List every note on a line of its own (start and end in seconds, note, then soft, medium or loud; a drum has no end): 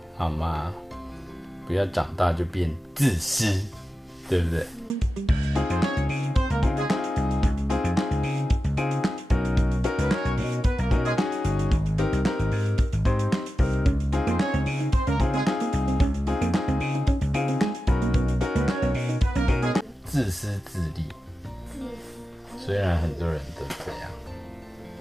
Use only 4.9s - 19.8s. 5.01 muted clean electric guitar stroke soft
5.01 kick medium
5.01 closed hi-hat medium
5.16 5.25 G3 medium
5.16 closed hi-hat soft
5.29 5.61 C#2 loud
5.29 kick loud
5.29 crash loud
5.43 closed hi-hat medium
5.55 6.29 C4 medium
5.55 6.29 D#4 medium
5.55 6.30 F4 medium
5.55 6.30 G#4 loud
5.55 closed hi-hat medium
5.69 5.80 F2 medium
5.69 5.80 C4 medium
5.69 5.80 C5 medium
5.69 closed hi-hat medium
5.82 6.04 C#4 medium
5.82 6.04 C#5 loud
5.82 snare loud
5.82 clap medium
5.97 6.07 C#2 medium
5.97 closed hi-hat soft
6.09 6.30 C#3 loud
6.09 open hi-hat medium
6.23 closed hi-hat soft
6.36 6.47 C4 medium
6.36 6.47 C5 loud
6.36 kick loud
6.36 closed hi-hat medium
6.50 6.64 C#2 medium
6.50 6.60 A#3 medium
6.50 6.60 A#4 medium
6.50 closed hi-hat medium
6.62 6.84 C#3 loud
6.62 6.81 C4 medium
6.62 6.81 D#4 medium
6.62 6.82 F4 medium
6.62 6.82 G#4 medium
6.62 kick medium
6.62 closed hi-hat medium
6.77 6.85 G#3 medium
6.77 6.85 G#4 loud
6.77 closed hi-hat medium
6.89 7.45 C4 loud
6.89 7.45 D#4 loud
6.89 6.96 E4 medium
6.89 7.45 G#4 loud
6.89 snare loud
6.89 clap medium
6.96 7.48 F4 loud
7.04 closed hi-hat medium
7.16 7.37 C2 medium
7.16 closed hi-hat medium
7.31 closed hi-hat soft
7.43 7.75 C#2 loud
7.43 kick loud
7.43 closed hi-hat medium
7.57 closed hi-hat soft
7.70 7.89 C4 loud
7.70 7.89 D#4 medium
7.70 7.89 F4 medium
7.70 7.89 G#4 loud
7.70 closed hi-hat medium
7.84 7.94 F2 loud
7.84 closed hi-hat medium
7.96 8.52 C4 medium
7.96 8.52 D#4 medium
7.96 8.52 F4 medium
7.96 8.52 G#4 loud
7.96 snare loud
7.96 clap medium
8.11 8.21 C#2 loud
8.11 closed hi-hat soft
8.23 8.44 C#3 medium
8.23 open hi-hat medium
8.38 closed hi-hat soft
8.50 kick loud
8.50 closed hi-hat medium
8.64 8.74 C#2 medium
8.64 closed hi-hat medium
8.77 8.98 C#3 loud
8.77 9.14 C4 medium
8.77 9.15 D#4 medium
8.77 9.15 F4 medium
8.77 9.15 G#4 loud
8.77 closed hi-hat medium
8.91 closed hi-hat medium
9.04 snare loud
9.04 clap medium
9.18 closed hi-hat medium
9.30 9.83 B1 loud
9.30 9.74 C#4 medium
9.30 9.74 D#4 medium
9.30 9.74 F#4 medium
9.30 9.74 A#4 medium
9.30 kick medium
9.30 closed hi-hat medium
9.45 closed hi-hat soft
9.57 kick loud
9.57 closed hi-hat medium
9.71 closed hi-hat soft
9.84 10.58 C#4 loud
9.84 10.58 D#4 medium
9.84 10.58 F#4 medium
9.84 10.59 A#4 loud
9.84 closed hi-hat medium
9.98 10.08 C#2 loud
9.98 10.08 B3 medium
9.98 10.08 B4 medium
9.98 closed hi-hat medium
10.11 10.32 C#4 loud
10.11 10.32 C#5 loud
10.11 snare loud
10.11 clap medium
10.25 10.39 B1 loud
10.25 closed hi-hat soft
10.38 10.59 B2 medium
10.38 open hi-hat medium
10.52 closed hi-hat soft
10.64 10.76 B3 medium
10.64 10.76 B4 medium
10.64 kick loud
10.64 closed hi-hat medium
10.78 10.93 B1 loud
10.78 10.89 A#3 medium
10.78 10.89 A#4 medium
10.78 closed hi-hat medium
10.91 11.12 B2 loud
10.91 11.10 C#4 medium
10.91 11.10 D#4 medium
10.91 11.10 F#4 medium
10.91 11.10 A#4 loud
10.91 kick medium
10.91 closed hi-hat medium
11.05 11.13 G#3 loud
11.05 11.13 G#4 loud
11.05 closed hi-hat medium
11.17 11.71 C#4 loud
11.17 11.71 D#4 loud
11.17 11.71 F#4 loud
11.17 11.72 G#4 loud
11.17 snare loud
11.17 clap loud
11.32 closed hi-hat medium
11.45 11.66 G1 medium
11.45 closed hi-hat medium
11.59 closed hi-hat medium
11.72 12.04 G#1 loud
11.72 kick loud
11.72 closed hi-hat medium
11.86 closed hi-hat soft
11.98 12.17 C4 loud
11.98 12.17 D#4 loud
11.98 12.18 G4 loud
11.98 12.18 A#4 loud
11.98 closed hi-hat medium
12.13 12.22 C2 medium
12.13 closed hi-hat medium
12.25 12.80 C4 medium
12.25 12.80 D#4 medium
12.25 12.81 G4 medium
12.25 12.81 A#4 loud
12.25 snare loud
12.25 clap medium
12.39 12.49 G#1 loud
12.39 closed hi-hat soft
12.52 12.73 G#2 medium
12.52 open hi-hat medium
12.66 closed hi-hat soft
12.78 kick loud
12.78 closed hi-hat medium
12.92 13.03 G#1 medium
12.92 closed hi-hat medium
13.05 13.26 G#2 medium
13.05 13.43 C4 medium
13.05 13.43 D#4 medium
13.05 13.43 G4 medium
13.05 13.43 C5 medium
13.05 kick medium
13.05 closed hi-hat medium
13.19 closed hi-hat medium
13.33 snare loud
13.33 clap loud
13.46 closed hi-hat medium
13.58 13.80 C2 medium
13.58 13.86 C4 medium
13.58 13.86 D#4 medium
13.58 13.86 G4 medium
13.58 13.86 A#4 medium
13.58 kick medium
13.58 open hi-hat medium
13.73 closed hi-hat soft
13.86 14.18 C#2 loud
13.86 13.95 C#4 medium
13.86 kick loud
13.86 closed hi-hat loud
14.00 closed hi-hat soft
14.12 14.87 C4 loud
14.12 14.87 D#4 medium
14.12 14.87 F4 medium
14.12 14.87 G#4 loud
14.12 muted clean electric guitar stroke soft
14.12 closed hi-hat medium
14.27 14.37 F2 loud
14.27 14.35 A#3 medium
14.27 14.37 C4 medium
14.27 14.37 C5 medium
14.27 closed hi-hat medium
14.40 14.61 C#4 loud
14.40 14.61 C#5 loud
14.40 snare loud
14.40 clap medium
14.54 14.64 C#2 medium
14.54 14.62 C4 medium
14.54 closed hi-hat soft
14.66 14.87 C#3 loud
14.66 muted clean electric guitar stroke soft
14.66 open hi-hat medium
14.80 14.89 D#4 medium
14.80 closed hi-hat soft
14.92 15.04 C4 medium
14.92 15.04 C5 loud
14.92 kick loud
14.92 closed hi-hat medium
15.07 15.21 C#2 medium
15.07 15.17 A#3 medium
15.07 15.16 C#4 medium
15.07 15.17 A#4 loud
15.07 closed hi-hat medium
15.20 15.41 C#3 loud
15.20 15.39 C4 medium
15.20 15.39 D#4 medium
15.20 15.39 F4 medium
15.20 15.39 G#4 loud
15.20 muted clean electric guitar stroke medium
15.20 kick medium
15.20 closed hi-hat medium
15.34 15.42 G#3 loud
15.34 15.43 C4 medium
15.34 15.42 G#4 loud
15.34 closed hi-hat medium
15.47 16.02 C4 loud
15.47 16.02 D#4 loud
15.47 16.02 F4 loud
15.47 16.02 G#4 loud
15.47 snare loud
15.47 clap medium
15.60 15.69 A#3 medium
15.60 closed hi-hat medium
15.73 15.94 C2 medium
15.73 muted clean electric guitar stroke soft
15.73 closed hi-hat medium
15.88 15.96 C4 medium
15.88 closed hi-hat soft
16.00 16.32 C#2 loud
16.00 16.10 C#4 medium
16.00 kick loud
16.00 closed hi-hat medium
16.14 closed hi-hat soft
16.27 16.46 C4 medium
16.27 16.46 D#4 medium
16.27 16.46 F4 medium
16.27 16.46 G#4 loud
16.27 muted clean electric guitar stroke soft
16.27 closed hi-hat medium
16.41 16.51 F2 loud
16.41 16.50 A#3 medium
16.41 closed hi-hat medium
16.54 17.09 C4 medium
16.54 17.09 D#4 medium
16.54 17.09 F4 medium
16.54 17.10 G#4 loud
16.54 snare loud
16.54 clap medium
16.68 16.78 C#2 loud
16.68 16.77 C4 medium
16.68 closed hi-hat soft
16.80 17.02 C#3 medium
16.80 muted clean electric guitar stroke soft
16.80 open hi-hat medium
16.95 17.04 D#4 medium
16.95 closed hi-hat soft
17.07 17.17 C#4 loud
17.07 kick loud
17.07 closed hi-hat medium
17.21 17.31 C#2 medium
17.21 closed hi-hat medium
17.34 17.55 C#3 loud
17.34 17.71 C4 medium
17.34 17.72 D#4 medium
17.34 17.72 F4 medium
17.34 17.72 G#4 medium
17.34 17.59 F5 medium
17.34 muted clean electric guitar stroke medium
17.34 closed hi-hat medium
17.48 17.57 C4 medium
17.48 closed hi-hat medium
17.61 17.71 G#3 loud
17.61 17.86 G#5 medium
17.61 snare loud
17.61 clap medium
17.75 closed hi-hat medium
17.87 18.41 B1 medium
17.87 18.31 C#4 medium
17.87 18.31 D#4 medium
17.87 18.31 F#4 medium
17.87 18.31 A#4 medium
17.87 18.13 B5 medium
17.87 muted clean electric guitar stroke soft
17.87 kick medium
17.87 closed hi-hat medium
18.02 18.10 A#3 medium
18.02 closed hi-hat soft
18.14 18.24 B3 medium
18.14 kick loud
18.14 closed hi-hat medium
18.28 closed hi-hat medium
18.41 19.15 C#4 loud
18.41 19.15 D#4 medium
18.41 19.15 F#4 medium
18.41 19.15 A#4 loud
18.41 muted clean electric guitar stroke soft
18.41 closed hi-hat medium
18.55 18.65 C#2 loud
18.55 18.64 A#3 medium
18.55 18.66 B3 medium
18.55 18.65 B4 medium
18.55 closed hi-hat medium
18.68 18.90 C#4 loud
18.68 18.90 C#5 loud
18.68 snare loud
18.68 clap medium
18.82 18.92 B1 loud
18.82 18.91 B3 medium
18.82 closed hi-hat soft
18.94 19.16 B2 loud
18.94 muted clean electric guitar stroke soft
18.94 open hi-hat medium
19.09 19.18 D#4 medium
19.09 closed hi-hat soft
19.21 19.33 B3 medium
19.21 19.33 B4 loud
19.21 kick loud
19.21 closed hi-hat medium
19.35 19.45 B1 medium
19.35 19.46 A#3 medium
19.35 19.44 C#4 medium
19.35 19.46 A#4 loud
19.35 closed hi-hat medium
19.48 19.69 B2 loud
19.48 19.67 C#4 medium
19.48 19.67 D#4 medium
19.48 19.67 F#4 medium
19.48 19.67 A#4 loud
19.48 muted clean electric guitar stroke soft
19.48 kick medium
19.48 closed hi-hat medium
19.62 19.70 G#3 medium
19.62 19.71 B3 medium
19.62 19.70 G#4 loud
19.62 closed hi-hat medium
19.75 19.81 C#4 loud
19.75 19.81 D#4 medium
19.75 19.81 F#4 medium
19.75 19.81 G#4 loud
19.75 snare loud
19.75 clap loud